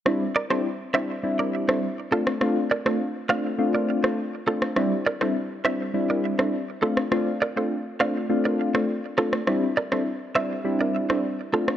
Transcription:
<<
  \new Staff \with { instrumentName = "Clean electric guitar" } { \time 4/4 \key c \mixolydian \tempo 4 = 102 r8 <bes' d''>16 <a' c''>16 r8 <c'' e''>16 r8 <bes' d''>16 r16 <a' c''>16 r8 <f' a'>16 r16 | r8 <bes' d''>16 <a' c''>16 r8 <d'' f''>16 r8 <bes' d''>16 r16 <a' c''>16 r8 <f' a'>16 r16 | r8 <bes' d''>16 <a' c''>16 r8 <c'' e''>16 r8 <bes' d''>16 r16 <a' c''>16 r8 <f' a'>16 r16 | r8 <bes' d''>16 <a' c''>16 r8 <d'' f''>16 r8 <bes' d''>16 r16 <a' c''>16 r8 <f' a'>16 r16 |
r8 <bes' d''>16 <a' c''>16 r8 <c'' e''>16 r8 <bes' d''>16 r16 <a' c''>16 r8 <f' a'>16 r16 | }
  \new Staff \with { instrumentName = "Synth keys" } { \time 4/4 \key c \mixolydian <g c' d' e'>16 r8 <g c' d' e'>16 r8 <g c' d' e'>16 r16 <g c' d' e'>8. <g c' d' e'>16 r8 <a c' d' f'>16 r16 | <a c' d' f'>16 r8 <a c' d' f'>16 r8 <a c' d' f'>16 r16 <a c' d' f'>8. <a c' d' f'>16 r8 <a c' d' f'>16 r16 | <g c' d' e'>16 r8 <g c' d' e'>16 r8 <g c' d' e'>16 r16 <g c' d' e'>8. <g c' d' e'>16 r8 <a c' d' f'>16 r16 | <a c' d' f'>16 r8 <a c' d' f'>16 r8 <a c' d' f'>16 r16 <a c' d' f'>8. <a c' d' f'>16 r8 <a c' d' f'>16 r16 |
<g c' d' e'>16 r8 <g c' d' e'>16 r8 <g c' d' e'>16 r16 <g c' d' e'>8. <g c' d' e'>16 r8 <a c' d' f'>16 r16 | }
  \new DrumStaff \with { instrumentName = "Drums" } \drummode { \time 4/4 ss8. ss16 r8 ss8 r8. ss16 r8. ss16 | ss8. ss16 r8 ss8 r8. ss16 r8. ss16 | ss8. ss16 r8 ss8 r8. ss16 r8. ss16 | ss4 r8 ss8 r8. ss16 r8 ss16 ss16 |
ss8. ss16 r8 ss8 r8. ss16 r8. ss16 | }
>>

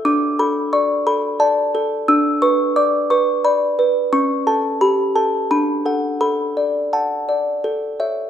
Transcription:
\new Staff \with { instrumentName = "Music box" } { \time 3/4 \key d \major \tempo 4 = 88 << { d'''8 b''8 cis'''8 b''8 a''4 | e'''8 cis'''8 d'''8 cis'''8 b''4 | cis'''8 a''8 b''8 a''8 b''4 | b''4 a''4 r4 | } \\ { d'8 a'8 d''8 a'8 d''8 a'8 | d'8 b'8 d''8 b'8 d''8 b'8 | cis'8 a'8 g'8 a'8 d'8 <a' fis''>8 | a'8 d''8 fis''8 d''8 a'8 <cis'' e''>8 | } >> }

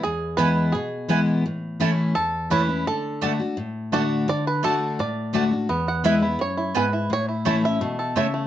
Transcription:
<<
  \new Staff \with { instrumentName = "Five-string banjo" } { \time 4/4 \key e \mixolydian \tempo 4 = 170 << { gis'4 b'4 gis'4. r8 | r2 a'4 b'4 | a'4. r4. fis'4 | d''8 b'8 a'4 d''4 r4 |
r8 fis''8 e''4 cis''4 b'4 | cis''4 r8 e''4. e''4 | } \\ { r1 | r1 | r1 | r1 |
b4. e'4 e'4 e'8 | r8 e'8 a4 a8 a'4 a8 | } >> }
  \new Staff \with { instrumentName = "Mandolin" } { \time 4/4 \key e \mixolydian r4 <b e' b' gis''>16 r4. r16 <b e' b' gis''>16 r8. | r4 <a e' cis'' a''>16 r4. r16 <a e' cis'' a''>16 r8. | r4 <a fis' d'' a''>16 r4. r16 <a fis' d'' a''>16 r8. | r4 <a fis' d'' a''>16 r4. r16 <a fis' d'' a''>16 r8. |
r4 <b e' b' gis''>16 r4. r16 <b e' b' gis''>16 r8. | r4 <a e' cis'' a''>16 r4. r16 <a e' cis'' a''>16 r8. | }
  \new Staff \with { instrumentName = "Steel-string acoustic guitar" } { \time 4/4 \key e \mixolydian << { r4 <e gis b e'>4 r4 <e gis b e'>4 | r4 <e a cis' e'>4 r4 <e a cis' e'>8 <cis' e'>8 | r4 <d a d' fis'>8 <d' fis'>8 r4 <d a d' fis'>4 | r4 <d a d' fis'>4 r4 <d a d' fis'>8 <d' fis'>8 |
r4 <e gis b e'>8 <b e'>8 r2 | r4 <e a cis' e'>8 <cis' e'>8 r2 | } \\ { e,2 b,2 | a,2 e,2 | d2 a,2 | d2 a,2 |
e,2 fis,4 gis,4 | a,2 b,4 cis4 | } >> }
>>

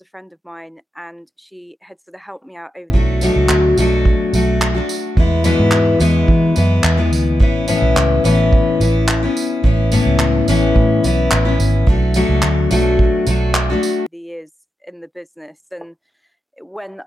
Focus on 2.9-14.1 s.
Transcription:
<<
  \new Staff \with { instrumentName = "Steel-string acoustic guitar" } { \time 4/4 \key a \major \tempo 4 = 107 <fis a d' fis'>8 <b, fis a d' fis'>4 <b, fis a d' fis'>4 <fis a d' fis'>8. <a d' fis'>8. | <e gis b e'>8 <e, b, e gis b e'>4 <e, b, e gis b e'>4 <e gis b e'>8. <e gis b e'>8. | <e b cis' e'>8 <a, e b cis' e'>4 <a, e b cis' e'>4 <e b cis' e'>8. <b cis' e'>8. | <e b cis' e'>8 <a, e b cis' e'>4 <a, e b cis' e'>4 <e b cis' e'>8. <b cis' e'>8. |
<fis a d' fis'>8 <b, fis a d' fis'>4 <b, fis a d' fis'>4 <fis a d' fis'>8. <a d' fis'>8. | }
  \new Staff \with { instrumentName = "Fingered electric bass" } { \clef bass \time 4/4 \key a \major b,,8. cis,16 d,8 b,,8. r16 b,,4 r8 | e,8. gis,8. e,8 e8 fis,8 e,8 d,8 | a,,8. b,,16 cis,8 a,,8. r16 a,,4 r8 | a,,8. cis,8. a,,8 a,8 b,,8 a,,8 gis,,8 |
b,,8. cis,16 d,8 b,,8. r16 b,,4 r8 | }
  \new DrumStaff \with { instrumentName = "Drums" } \drummode { \time 4/4 bd8 tamb8 hc8 tamb8 bd8 tamb8 hc8 tamb8 | bd8 tamb8 hc8 tamb8 bd8 tamb8 hc8 tamb8 | bd8 tamb8 hc8 tamb8 bd8 tamb8 hc8 tamb8 | bd8 tamb8 hc8 tamb8 bd8 tamb8 hc8 tamb8 |
bd8 tamb8 hc8 tamb8 bd8 tamb8 hc8 tamb8 | }
>>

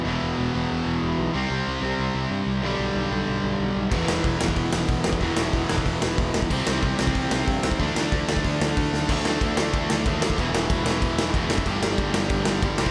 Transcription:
<<
  \new Staff \with { instrumentName = "Distorted electric guitar" } { \clef bass \time 4/4 \key g \major \tempo 4 = 186 <e, b, e>1 | <c g c'>1 | <g, d g>1 | <e, b, e>1 |
<e, b, e>1 | <c g c'>1 | <d a d'>1 | <d a d'>4. <d a d'>4. <d a d'>4 |
<e, b, e>4. <e, b, e>4. <e, b, e>4 | <g, d g>4. <g, d g>4. <g, d g>8 <c g c'>8 | }
  \new Staff \with { instrumentName = "Overdriven electric guitar" } { \clef bass \time 4/4 \key g \major <e, b, e>4. <e, b, e>2~ <e, b, e>8 | <c g c'>4. <c g c'>2~ <c g c'>8 | <g, d g>4. <g, d g>2~ <g, d g>8 | <e, b, e>4. <e, b, e>2~ <e, b, e>8 |
<e, b, e>4. <e, b, e>2~ <e, b, e>8 | <c g c'>4. <c g c'>2~ <c g c'>8 | <d a d'>4. <d a d'>2~ <d a d'>8 | r1 |
r1 | r1 | }
  \new Staff \with { instrumentName = "Overdriven electric guitar" } { \clef bass \time 4/4 \key g \major <e, b, e>4. <e, b, e>2~ <e, b, e>8 | <c g c'>4. <c g c'>2~ <c g c'>8 | <g, d g>4. <g, d g>2~ <g, d g>8 | <e, b, e>4. <e, b, e>2~ <e, b, e>8 |
<e, b, e>4. <e, b, e>2~ <e, b, e>8 | <c g c'>4. <c g c'>2~ <c g c'>8 | <d a d'>4. <d a d'>2~ <d a d'>8 | <d a d'>2.~ <d a d'>8 <d a d'>8 |
<e, b, e>2.~ <e, b, e>8 <e, b, e>8 | <g, d g>2.~ <g, d g>8 <c g c'>8 | }
  \new Staff \with { instrumentName = "Picked electric bass" } { \clef bass \time 4/4 \key g \major e,,8 e,,8 e,,8 e,,8 e,,8 e,,8 e,,8 b,,8 | c,8 c,8 c,8 c,8 c,8 c,8 g,8 c,8 | b,,8 b,,8 b,,8 b,,8 b,,8 b,,8 b,,8 b,,8 | e,,8 e,,8 e,,8 e,,8 e,,8 e,,8 b,,8 e,,8 |
e,,8 e,,8 e,,8 e,,8 e,,8 e,,8 e,,8 e,,8 | c,8 c,8 c,8 c,8 c,8 c,8 g,8 c,8 | d,8 d,8 d,8 d,8 d,8 d,8 d,8 d,8 | d,4 d,8 d,8 d,8 d,8 ees,4 |
e,,4 e,,8 e,,8 e,,4 e,,8 fis,,8 | g,,4 g,,8 g,,8 g,,8 g,,8 g,,8 c,8 | }
  \new DrumStaff \with { instrumentName = "Drums" } \drummode { \time 4/4 r4 r4 r4 r4 | r4 r4 r4 r4 | r4 r4 r4 r4 | <cymc bd>8 sn8 <hho bd>8 sn16 bd16 <hho bd>8 sn8 <hho bd>8 sn16 bd16 |
<hho bd>8 sn8 <hho bd>8 sn16 bd16 <hho bd>8 sn8 <hho bd>8 sn16 bd16 | <cymc bd>8 sn8 <hho bd>8 sn16 bd16 <hho bd>8 sn8 <hho bd>8 sn16 bd16 | <hho bd>8 sn8 <hho bd>8 sn16 bd16 <hho bd>8 sn8 <hho bd>8 sn8 | <cymc bd>8 sn8 <cymc bd>8 sn8 <cymc bd>8 sn8 <cymc bd>8 sn16 bd16 |
<cymc bd>8 sn8 <cymc bd>8 sn8 <cymc bd>8 sn8 <cymc bd>8 sn16 bd16 | <cymc bd>8 sn8 <cymc bd>8 sn8 <cymc bd>8 sn8 <cymc bd>8 sn16 bd16 | }
>>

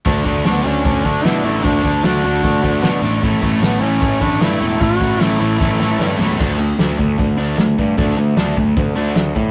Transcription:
<<
  \new Staff \with { instrumentName = "Duduk" } { \time 4/4 \key d \major \tempo 4 = 152 r4 b8 cis'4 d'8 e'4 | d'4 fis'2~ fis'8 r8 | r4 b8 cis'4 d'8 e'4 | fis'4 e'2~ e'8 r8 |
r1 | r1 | }
  \new Staff \with { instrumentName = "Distorted electric guitar" } { \time 4/4 \key d \major <d a d'>8 <d a d'>8 <d a d'>8 <d a d'>8 <d a d'>8 <d a d'>8 <d a d'>8 <d a d'>8 | <d a d'>8 <d a d'>8 <d a d'>8 <d a d'>8 <d a d'>8 <d a d'>8 <d a d'>8 <d a d'>8 | <a, e a>8 <a, e a>8 <a, e a>8 <a, e a>8 <a, e a>8 <a, e a>8 <a, e a>8 <a, e a>8 | <a, e a>8 <a, e a>8 <a, e a>8 <a, e a>8 <a, e a>8 <a, e a>8 <a, e a>8 <a, e a>8 |
<d a d'>8 <d a>8 <d a d'>8 <d a>8 <d a>8 <d a d'>8 <d a>8 <d a>8 | <d a d'>8 <d a>8 <d a d'>8 <d a>8 <d a>8 <d a d'>8 <d a>8 <d a>8 | }
  \new Staff \with { instrumentName = "Overdriven electric guitar" } { \clef bass \time 4/4 \key d \major <d a d'>8 <d a d'>8 <d a d'>8 <d a d'>8 <d a d'>8 <d a d'>8 <d a d'>8 <d a d'>8 | <d a d'>8 <d a d'>8 <d a d'>8 <d a d'>8 <d a d'>8 <d a d'>8 <d a d'>8 <d a d'>8 | <a, e a>8 <a, e a>8 <a, e a>8 <a, e a>8 <a, e a>8 <a, e a>8 <a, e a>8 <a, e a>8 | <a, e a>8 <a, e a>8 <a, e a>8 <a, e a>8 <a, e a>8 <a, e a>8 <a, e a>8 <a, e a>8 |
r1 | r1 | }
  \new Staff \with { instrumentName = "Picked electric bass" } { \clef bass \time 4/4 \key d \major d,8 d,8 d,8 d,8 d,8 d,8 b,8 a,,8 | d,8 d,8 d,8 d,8 d,8 d,8 b,8 a,,8 | a,,8 a,,8 a,,8 a,,8 a,,8 a,,8 g,8 e,,8 | a,,8 a,,8 a,,8 a,,8 a,,8 a,,8 g,8 e,,8 |
d,4 d,8 d,8 d,8 d,8 d,8 g,8 | d,8 d,8 d,8 d,8 d,8 d,8 d,8 a,8 | }
  \new DrumStaff \with { instrumentName = "Drums" } \drummode { \time 4/4 <hho bd>8 bd8 <hho sn>4 <hho bd>8 bd8 <hho sn>4 | <hho bd>8 bd8 <hho sn>4 <hho bd>8 bd8 <hho sn>4 | <hho bd>8 bd8 <hho sn>4 <hho bd>8 bd8 <hho sn>4 | <hho bd>8 bd8 <hho sn>4 <bd sn>8 sn8 sn8 sn8 |
<cymc bd>4 <hho sn>8 bd8 <hho bd>4 <hho sn>8 bd8 | <hho bd>4 <hho sn>8 bd8 <hho bd>4 <hho sn>8 bd8 | }
>>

